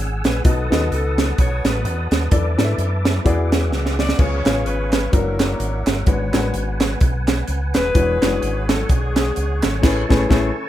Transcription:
Already playing: tonewheel organ G#4 F#5 G#5 E6
0.00 fingered electric bass G#1
0.24 fingered electric bass A#1, saxophone section B4, snare, closed hi-hat
0.44 fingered electric bass B1, upright piano B2 B3 D#4 F#4 A4 D#5, saxophone section D#4 F#4 A4, tonewheel organ B4 A5 D#6, kick, closed hi-hat
0.70 fingered electric bass D#2, upright piano B3 D#4 F#4 A4 D#5, snare, closed hi-hat
0.91 fingered electric bass C#2, saxophone section D#4 F#4 A4, closed hi-hat
1.18 snare, closed hi-hat
1.38 fingered electric bass B1, saxophone section F#4 A4 C#5, kick, closed hi-hat
1.64 fingered electric bass A1, saxophone section D#4 F#4 B4, snare, closed hi-hat
1.85 fingered electric bass E2, closed hi-hat
2.11 fingered electric bass D#2, saxophone section D4 B4, snare, closed hi-hat
2.31 fingered electric bass E2, upright piano E3 B3 D4 E4 A4 D5, tonewheel organ B4 E5 D6, kick, closed hi-hat
2.57 fingered electric bass G#2, upright piano B3 D4 E4 A4 D5, snare, closed hi-hat
2.64 upright piano E5
2.78 fingered electric bass F#2, closed hi-hat
3.05 snare, closed hi-hat
3.24 fingered electric bass E2, upright piano E3 B3 E4 F#4 G#4 D5, tonewheel organ G#4 E5 F#5, kick, closed hi-hat
3.52 snare, closed hi-hat
3.72 fingered electric bass C#2, snare
3.86 snare
3.99 saxophone section D5, snare
4.09 snare
4.18 fingered electric bass C#2, upright piano C#3 B3 C#4 F4 G#4 C#5, saxophone section F4 G#4 C#5, tonewheel organ B4 F5 G#5 C#6, kick, crash
4.45 fingered electric bass A1, upright piano B3 C#4 F4 G#4 C#5, snare, clap, closed hi-hat
4.66 fingered electric bass G#1, saxophone section F4 G#4 B4, closed hi-hat
4.93 snare, clap, closed hi-hat
5.11 fingered electric bass F#1, upright piano G#3 D4 E4 F#4 A#4, saxophone section E4 A#4 C#5, tonewheel organ A#4 E5 F#5, kick, closed hi-hat
5.17 upright piano A#3
5.40 saxophone section A#4 D5, snare, clap, closed hi-hat
5.60 fingered electric bass G#1, closed hi-hat
5.86 fingered electric bass G1, saxophone section F#4 C#5, snare, clap, closed hi-hat
6.06 fingered electric bass G#1, upright piano G#2 G#3 B3 D4 F#4 B4, tonewheel organ B4 G#5, kick, closed hi-hat
6.32 fingered electric bass A1, upright piano G#3 B3 D4 F#4 A#4, snare, clap, closed hi-hat
6.40 upright piano B4
6.54 fingered electric bass G#1, closed hi-hat
6.81 snare, clap, closed hi-hat
7.01 fingered electric bass B1, kick, closed hi-hat
7.28 snare, clap, closed hi-hat
7.48 fingered electric bass C#2, closed hi-hat
7.74 fingered electric bass D#1, saxophone section D4 G#4 B4, snare, clap, closed hi-hat
7.94 fingered electric bass E1, upright piano E3 G#3 D4 E4 F#4 C#5, tonewheel organ C#5, kick, closed hi-hat
8.22 fingered electric bass F#1, upright piano G#3 D4 E4 F#4 C#5, snare, clap, closed hi-hat
8.42 fingered electric bass G#1, closed hi-hat
8.69 saxophone section A4, snare, clap, closed hi-hat
8.89 fingered electric bass B1, saxophone section B3 D4 G#4, kick, closed hi-hat
9.16 snare, clap, closed hi-hat
9.36 fingered electric bass C#2, closed hi-hat
9.62 fingered electric bass G#1, saxophone section C#4 E4 A4, snare, clap, closed hi-hat
9.82 fingered electric bass A1, upright piano A2 A3 C#4 E4 G#4 B4, tonewheel organ B4 A5 C#6, kick, snare, crash
10.09 fingered electric bass A1, upright piano A3 C#4 E4 G#4 B4, kick, snare
10.29 fingered electric bass A1, upright piano A3 C#4 E4 G#4 B4, kick, snare

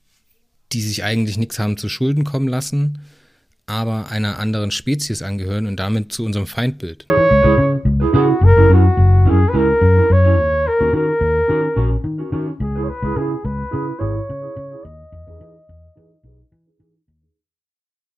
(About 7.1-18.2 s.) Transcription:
Already playing: clean electric guitar D#4, flugelhorn C#5
7.16 fingered electric bass E3, muted clean electric guitar stroke
7.29 fingered electric bass C#2, muted clean electric guitar stroke
7.42 fingered electric bass C#2, clean electric guitar E4 G#4 B4
7.57 fingered electric bass C#3, muted clean electric guitar stroke
7.72 muted clean electric guitar stroke
7.85 fingered electric bass C#2, muted clean electric guitar stroke
8.00 clean electric guitar E4 G#4 B4
8.13 fingered electric bass C#3, clean electric guitar E4 G#4 B4, flugelhorn F#4
8.28 muted clean electric guitar stroke
8.41 fingered electric bass F#1, flugelhorn A#4, muted clean electric guitar stroke
8.56 fingered electric bass F#1, clean electric guitar C#4 E4 A#4
8.70 fingered electric bass F#2, clean electric guitar C#4 E4 A#4
8.74 flugelhorn F#4
8.86 muted clean electric guitar stroke
8.97 fingered electric bass F#1
9.13 muted clean electric guitar stroke
9.25 fingered electric bass F#2, clean electric guitar C#4 E4 A#4
9.29 flugelhorn G#4
9.41 muted clean electric guitar stroke
9.49 flugelhorn B4
9.53 fingered electric bass C#2, clean electric guitar C#4 E4 A#4, flugelhorn A#4
9.69 muted clean electric guitar stroke
9.81 fingered electric bass F#2, muted clean electric guitar stroke
9.96 clean electric guitar C#4 E4 A#4
10.09 fingered electric bass F#2, flugelhorn C#5, muted clean electric guitar stroke
10.25 clean electric guitar C#4 E4 C#5
10.38 fingered electric bass D#2, muted clean electric guitar stroke
10.52 muted clean electric guitar stroke
10.65 flugelhorn A#4, muted clean electric guitar stroke
10.79 fingered electric bass D#2, clean electric guitar C#4 F#4 A#4
10.92 fingered electric bass D#3, clean electric guitar C#4 F#4 A#4, flugelhorn A#4
11.21 fingered electric bass D#2
11.35 muted clean electric guitar stroke
11.48 fingered electric bass D#3, clean electric guitar C#4 F#4 A#4
11.63 muted clean electric guitar stroke
11.76 fingered electric bass A#1, clean electric guitar C#4 F#4 A#4
11.91 muted clean electric guitar stroke
12.04 fingered electric bass D#3, muted clean electric guitar stroke
12.18 clean electric guitar C#4 F#4 A#4
12.32 fingered electric bass D#3, clean electric guitar C#4 F#4 A#4
12.48 muted clean electric guitar stroke
12.60 fingered electric bass C#2, flugelhorn G#4, muted clean electric guitar stroke
12.75 clean electric guitar E4 G#4 B4
12.83 flugelhorn C#5
12.89 flugelhorn B4
13.02 fingered electric bass C#2, clean electric guitar E4 G#4 B4
13.16 fingered electric bass C#3, clean electric guitar E4 G#4 B4, flugelhorn G#4
13.31 muted clean electric guitar stroke
13.45 fingered electric bass C#2, flugelhorn B4
13.59 muted clean electric guitar stroke
13.71 fingered electric bass C#3, clean electric guitar E4 G#4 B4
13.87 muted clean electric guitar stroke
13.99 fingered electric bass G#1, clean electric guitar E4 G#4 B4, flugelhorn C#5
14.15 muted clean electric guitar stroke
14.27 fingered electric bass C#3, muted clean electric guitar stroke
14.42 clean electric guitar E4 G#4 B4
14.56 fingered electric bass C#3, muted clean electric guitar stroke
14.71 clean electric guitar E4 G#4 C#5
14.84 fingered electric bass D#2, flugelhorn D#5, muted clean electric guitar stroke
15.00 muted clean electric guitar stroke
15.12 fingered electric bass E2, muted clean electric guitar stroke
15.27 fingered electric bass E2, clean electric guitar D#4 G#4 B4
15.39 fingered electric bass E3, clean electric guitar D#4 G#4 B4
15.55 muted clean electric guitar stroke
15.69 fingered electric bass E2
15.83 muted clean electric guitar stroke
15.95 fingered electric bass E3, clean electric guitar D#4 G#4 B4
16.11 muted clean electric guitar stroke
16.23 fingered electric bass B1, clean electric guitar D#4 G#4 B4
16.40 muted clean electric guitar stroke
16.51 fingered electric bass E3, muted clean electric guitar stroke
16.66 clean electric guitar D#4 G#4 B4
16.79 fingered electric bass E3, clean electric guitar D#4 G#4 B4
16.94 muted clean electric guitar stroke
17.08 fingered electric bass D#2
17.21 clean electric guitar D#4 G#4 B4

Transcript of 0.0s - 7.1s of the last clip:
die sich eigentlich nichts haben zu Schulden kommen lassen, aber einer anderen Spezies angehören und damit zu unserem Feindbild.